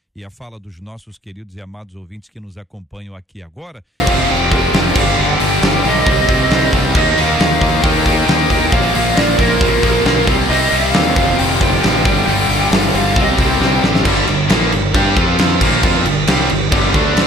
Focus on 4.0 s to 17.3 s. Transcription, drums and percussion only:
4.07 kick, crash
4.51 kick, open hi-hat
4.74 snare, open hi-hat
4.95 kick, crash
5.40 open hi-hat
5.62 snare, open hi-hat
5.85 open hi-hat
6.06 kick, open hi-hat
6.29 kick, open hi-hat
6.51 snare, open hi-hat
6.73 kick, open hi-hat
6.95 kick, crash
7.17 open hi-hat
7.40 snare, open hi-hat
7.61 kick, open hi-hat
7.84 kick, open hi-hat
8.06 kick, open hi-hat
8.28 snare, open hi-hat
8.50 kick, open hi-hat
8.72 kick, open hi-hat
8.95 open hi-hat
9.17 snare, open hi-hat
9.39 kick, open hi-hat
9.61 kick, open hi-hat
9.83 kick, open hi-hat
10.05 snare, open hi-hat
10.27 kick, open hi-hat
10.50 open hi-hat
10.72 open hi-hat
10.94 snare, open hi-hat
11.16 kick, open hi-hat
11.39 open hi-hat
11.61 kick, open hi-hat
11.83 snare, open hi-hat
12.05 kick, open hi-hat
12.28 open hi-hat
12.50 open hi-hat
12.72 snare, open hi-hat
12.94 open hi-hat
13.16 kick, open hi-hat
13.38 kick, open hi-hat
13.62 snare
13.84 snare
13.95 snare
14.05 kick, crash
14.27 crash
14.50 snare, crash
14.72 crash
14.94 kick, crash
15.16 kick, crash
15.39 snare, crash
15.61 kick, snare, crash
15.83 kick, crash
16.06 crash
16.27 snare, crash
16.50 crash
16.72 kick, crash
16.94 kick, crash
17.17 snare, crash

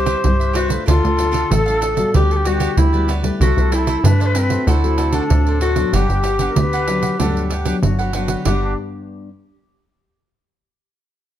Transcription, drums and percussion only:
0.06 pandeiro
0.24 pandeiro
0.41 pandeiro
0.55 pandeiro
0.70 pandeiro
0.88 pandeiro
1.05 pandeiro
1.19 pandeiro
1.34 pandeiro
1.51 pandeiro
1.68 pandeiro
1.82 pandeiro
1.97 pandeiro
2.14 pandeiro
2.31 pandeiro
2.45 pandeiro
2.60 pandeiro
2.77 pandeiro
2.94 pandeiro
3.09 pandeiro
3.24 pandeiro
3.41 pandeiro
3.58 pandeiro
3.72 pandeiro
3.87 pandeiro
4.05 pandeiro
4.21 pandeiro
4.35 pandeiro
4.50 pandeiro
4.68 pandeiro
4.84 pandeiro
4.98 pandeiro
5.12 pandeiro
5.30 pandeiro
5.47 pandeiro
5.61 pandeiro
5.76 pandeiro
5.93 pandeiro
6.10 pandeiro
6.24 pandeiro
6.39 pandeiro
6.56 pandeiro
6.73 pandeiro
6.88 pandeiro
7.03 pandeiro
7.20 pandeiro
7.37 pandeiro
7.50 pandeiro
7.65 pandeiro
7.83 pandeiro
7.99 pandeiro
8.13 pandeiro
8.28 pandeiro
8.45 pandeiro

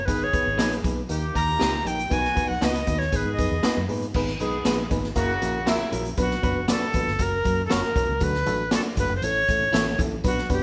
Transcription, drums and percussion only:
0.08 kick, closed hi-hat, tambourine
0.33 kick, closed hi-hat, tambourine, high conga
0.58 snare, closed hi-hat, tambourine, muted conga, high conga
0.72 closed hi-hat
0.82 kick, closed hi-hat, tambourine, muted conga, high conga, low conga
1.09 closed hi-hat, tambourine
1.34 kick, closed hi-hat, tambourine, muted conga
1.49 high conga
1.59 snare, closed hi-hat, tambourine, muted conga
1.72 high conga
1.85 closed hi-hat, tambourine, muted conga, low conga
1.99 closed hi-hat
2.11 kick, closed hi-hat, tambourine
2.25 snare
2.37 kick, closed hi-hat, tambourine, muted conga, high conga
2.62 snare, closed hi-hat, tambourine, high conga
2.75 closed hi-hat
2.87 kick, closed hi-hat, tambourine, muted conga, high conga, low conga
3.01 snare
3.12 kick, closed hi-hat, tambourine
3.38 kick, closed hi-hat, tambourine
3.53 high conga
3.63 snare, closed hi-hat, tambourine
3.76 high conga
3.89 open hi-hat, tambourine, low conga
4.02 closed hi-hat
4.14 kick, crash, tambourine, muted conga, low conga
4.28 snare
4.40 closed hi-hat, tambourine, muted conga, high conga
4.65 snare, closed hi-hat, tambourine, high conga
4.90 kick, closed hi-hat, tambourine, high conga, low conga
5.04 snare
5.16 kick, closed hi-hat, tambourine, muted conga
5.42 closed hi-hat, tambourine
5.56 high conga
5.66 snare, closed hi-hat, tambourine, muted conga
5.80 high conga
5.92 closed hi-hat, tambourine, low conga
6.05 closed hi-hat
6.17 kick, closed hi-hat, tambourine, low conga
6.31 snare
6.43 kick, closed hi-hat, tambourine, muted conga, high conga
6.68 snare, closed hi-hat, tambourine, muted conga, high conga
6.93 kick, closed hi-hat, tambourine, muted conga, low conga
7.08 snare
7.18 kick, closed hi-hat, tambourine
7.44 kick, closed hi-hat, tambourine, muted conga
7.60 high conga
7.70 snare, closed hi-hat, tambourine
7.84 high conga
7.96 kick, closed hi-hat, tambourine, muted conga, low conga
8.20 kick, closed hi-hat, tambourine, muted conga, low conga
8.34 snare
8.46 closed hi-hat, tambourine, muted conga, high conga
8.71 snare, closed hi-hat, tambourine, high conga
8.96 kick, closed hi-hat, tambourine, muted conga, low conga
9.22 closed hi-hat, tambourine
9.48 kick, closed hi-hat, tambourine
9.62 high conga
9.73 snare, closed hi-hat, tambourine, muted conga
9.86 high conga
9.99 kick, closed hi-hat, tambourine, low conga
10.24 kick, closed hi-hat, tambourine, muted conga, low conga
10.38 snare
10.50 kick, closed hi-hat, tambourine, muted conga, high conga

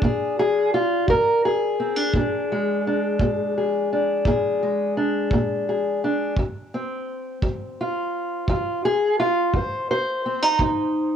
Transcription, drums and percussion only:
0.02 kick
1.08 kick
2.14 kick
3.19 kick
4.25 kick
5.31 kick
6.37 kick
7.42 kick
8.48 kick
9.54 kick
10.59 kick

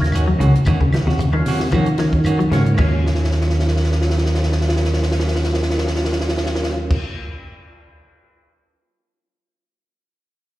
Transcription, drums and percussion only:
0.04 snare, closed hi-hat
0.12 closed hi-hat, high conga, claves, shekere
0.28 high conga
0.40 closed hi-hat, high conga, low conga, shekere
0.55 closed hi-hat
0.65 kick, closed hi-hat, high conga, low conga, claves, shekere
0.81 kick
0.92 snare, closed hi-hat, high conga, claves, shekere
1.09 snare
1.18 closed hi-hat, high conga, shekere
1.33 high conga, claves
1.45 open hi-hat, shekere
1.59 snare, high conga
1.72 kick, closed hi-hat, claves, shekere
1.86 closed hi-hat
1.98 snare, closed hi-hat, shekere
2.13 kick, closed hi-hat
2.24 closed hi-hat, high conga, claves, shekere
2.40 closed hi-hat
2.52 snare, closed hi-hat, high conga, low conga, shekere
2.65 closed hi-hat, low conga
2.77 kick, crash, low conga, claves, shekere
3.06 snare
3.15 snare
3.24 snare
3.31 snare
3.41 snare
3.50 snare
3.60 snare
3.68 snare
3.77 snare
3.84 snare
3.92 snare
4.02 snare
4.10 snare
4.18 snare
4.26 snare
4.35 snare
4.43 snare
4.52 snare
4.61 snare
4.69 snare
4.76 snare
4.85 snare
4.94 snare
5.03 snare
5.12 snare
5.20 snare
5.28 snare
5.36 snare
5.44 snare
5.54 snare
5.63 snare
5.70 snare
5.78 snare
5.87 snare
5.96 snare
6.05 snare
6.12 snare
6.21 snare
6.29 snare
6.37 snare
6.46 snare
6.55 snare
6.63 snare
6.90 kick, crash

